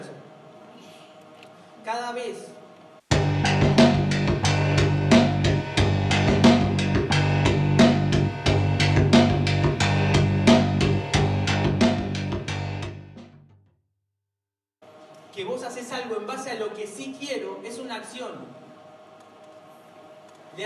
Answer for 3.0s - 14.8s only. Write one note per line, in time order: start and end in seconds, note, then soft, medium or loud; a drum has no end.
3.11 3.40 G1 medium
3.11 kick loud
3.11 ride medium
3.44 4.30 G1 medium
3.44 ride medium
3.61 kick medium
3.61 snare soft
3.78 snare loud
3.78 ride medium
3.94 kick medium
4.11 ride medium
4.28 kick medium
4.43 5.58 G1 loud
4.43 ride medium
4.78 kick medium
4.78 ride medium
5.11 snare loud
5.11 ride medium
5.44 kick medium
5.44 ride medium
5.77 6.07 G1 medium
5.77 kick loud
5.77 ride medium
6.10 6.97 G1 medium
6.10 ride medium
6.27 kick medium
6.27 snare soft
6.44 snare loud
6.44 ride medium
6.61 kick medium
6.79 ride medium
6.95 kick medium
7.10 8.26 G1 medium
7.10 ride medium
7.45 kick medium
7.45 ride medium
7.79 snare loud
7.79 ride medium
8.12 kick medium
8.12 ride medium
8.46 8.75 G1 medium
8.46 kick medium
8.46 ride medium
8.79 9.66 G1 medium
8.79 ride medium
8.96 kick medium
9.13 snare loud
9.13 ride medium
9.30 kick medium
9.47 ride medium
9.64 kick medium
9.80 10.96 G1 loud
9.80 ride medium
10.14 kick medium
10.14 ride medium
10.47 snare loud
10.47 ride medium
10.80 kick medium
10.80 ride medium
11.13 11.43 G1 medium
11.13 kick loud
11.13 ride medium
11.47 12.35 G1 medium
11.47 ride medium
11.64 kick medium
11.81 snare loud
11.81 ride medium
11.98 kick medium
12.15 ride medium
12.32 kick medium
12.48 13.64 G1 loud
12.48 ride medium
12.82 kick medium
12.82 ride medium
13.16 snare medium
13.32 high tom medium
13.49 mid tom medium
13.66 floor tom medium